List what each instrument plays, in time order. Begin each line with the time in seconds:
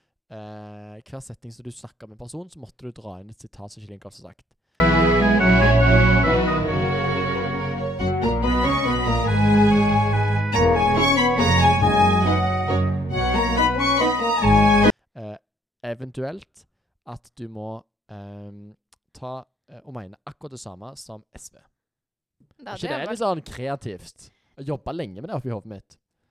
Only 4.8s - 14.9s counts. Already playing: double bass section B1, cello section E3, violin section B3 E4 G#4, viola section B4, oboe E5
5.01 viola section G#4
5.22 cello section G#3, oboe G#5
5.40 double bass section A#1, cello section F#3, violin section C#4 E4 F#4, viola section C#5, oboe F#5
5.62 cello section G#3, oboe G#5
5.81 cello section F#3, violin section C#4 E4 F#4, oboe F#5
6.24 double bass section B1, cello section E3, violin section B3 D#4 F#4, viola section B4, oboe E5
6.46 cello section D#3, violin section E4, oboe D#5
6.68 double bass section F#1, cello section C#3, violin section A#3 F#4, viola section A#4, oboe C#5
7.13 violin section F#4
7.34 violin section B4
7.57 violin section A#4
7.77 violin section C#5
8.00 double bass section F#1, cello section F#2, french horn section F#3, viola section F#3, violin section F#4 F#5, flute F#5
8.21 double bass section A#1, cello section A#2, french horn section A#3, viola section A#3, violin section A#4 A#5, flute A#5
8.42 double bass section B1, cello section B2, french horn section B3, viola section B3, violin section B4 B5, oboe D#5, flute B5
8.64 double bass section C#2, cello section C#3, french horn section C#4, viola section C#4, violin section C#5 C#6, flute C#6
8.84 double bass section B1, cello section B2, french horn section B3, viola section B3, violin section B4 B5, flute B5
9.05 double bass section A#1, cello section A#2, viola section A#3, french horn section A#3, violin section A#4 A#5, flute A#5
9.26 double bass section G#1, cello section G#2, viola section G#3, french horn section G#3, violin section G#4 G#5, oboe B4, flute G#5
9.71 oboe C#5
10.13 oboe B4
10.54 double bass section E1, cello section E2, french horn section A#3, oboe C#5, violin section A#5, flute A#5
10.75 french horn section G#3, violin section G#5, flute G#5
10.96 viola section C#4 E4, french horn section C#4, violin section G#4 C#5 C#6, flute C#6
11.17 french horn section B3, violin section B5, flute B5
11.37 double bass section F1, cello section F2, french horn section A#3, viola section B3 G#4, violin section G#4 C#5 A#5, flute A#5
11.60 french horn section G#3, flute G#5, violin section G#5
11.81 double bass section F#1, timpani F#2, cello section F#2, french horn section G#3, oboe D#5, flute G#5, violin section G#5
12.24 french horn section F#3, viola section B3 D#4, violin section B4 D#5 F#5, flute F#5
12.68 double bass section F#1, cello section F#2, viola section C#4 F#4, violin section A#4 C#5
13.12 double bass section B1, cello section B2, french horn section F#3, oboe C#5, violin section F#5, flute F#5
13.35 french horn section A#3, flute A#5, violin section A#5
13.56 viola section B3 D#4, french horn section B3, violin section B4 D#5 B5, oboe B4, flute B5
13.77 french horn section C#4, flute C#6, violin section C#6
13.98 french horn section B3, viola section B3 D#4, violin section B4 D#5 B5, oboe D#5, flute B5
14.20 french horn section A#3, violin section A#5, flute A#5
14.42 double bass section G#1, cello section G#2, french horn section G#3, oboe C#5, flute G#5, violin section G#5
14.82 viola section B3 D#4, violin section B4 D#5, oboe B4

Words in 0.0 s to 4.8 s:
eh, hver setning som du snakker med en person, så måtte du dra inn et sitat som Kjell Ingolf har sagt.